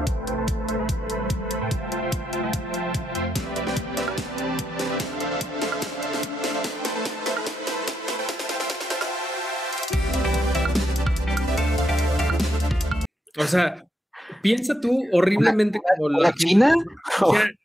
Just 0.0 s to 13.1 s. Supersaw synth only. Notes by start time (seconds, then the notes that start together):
0.07 A3 A4 B4 C5
0.27 A3 A4 B4 C5 G5
0.38 A3 A4 B4 C5 A5
0.68 A3 A4 B4 C5 E5
0.79 A3 A4 B4 C5 B5
1.61 A3 A4 B4 C5 G5
1.71 F4 C5 E5 G5 A5
1.92 F4 C5 E5 G5 A5
2.02 F4 C5 E5 G5 C6
2.33 F4 C5 E5 G5 A5
2.43 F4 C5 E5 G5 A5
3.15 F4 C5 E5 G5 C6
3.35 C4 G4 B4 D5 E5
3.56 C4 G4 B4 D5 E5
3.67 C4 G4 B4 D5 G5
3.97 C4 G4 B4 D5 E5
4.08 C4 G4 B4 D5 A5
4.90 C4 G4 B4 D5 E5
5.00 D4 A4
5.20 D4 A4 C5 E5 F5
5.31 D4 A4 C5 E5 F5
5.62 D4 A4 C5 E5 F5
5.72 D4 A4 C5 E5 F5
6.54 D4 A4 C5 E5 F5
6.64 A3 B4 G5
6.85 A3 A4 B4 C5 G5
6.95 A3 A4 B4 C5 A5
7.26 A3 A4 B4 C5 E5
7.36 A3 A4 B4 C5 B5
8.19 A3 A4 B4 C5 G5
8.29 F4 C5 E5 G5 A5
8.49 F4 C5 E5 G5 A5
8.60 F4 C5 E5 G5 C6
8.90 F4 C5 E5 G5 A5
9.01 F4 C5 E5 G5 A5
9.73 F4 C5 E5 G5 C6
9.93 C4 G4 B4 D5 E5
10.14 C4 G4 B4 D5 E5
10.24 C4 G4 B4 D5 G5
10.55 C4 G4 B4 D5 E5
10.66 C4 G4 B4 D5 A5
11.48 C4 G4 B4 D5 E5
11.58 D4 A4 C5 E5 F5
11.78 D4 A4 C5 E5 F5
11.89 D4 A4 C5 E5 F5
12.19 D4 A4 C5 E5 F5
12.30 D4 A4 C5 E5 F5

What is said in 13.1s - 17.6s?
O sea, piensa tú horriblemente como ¿La China? Ya,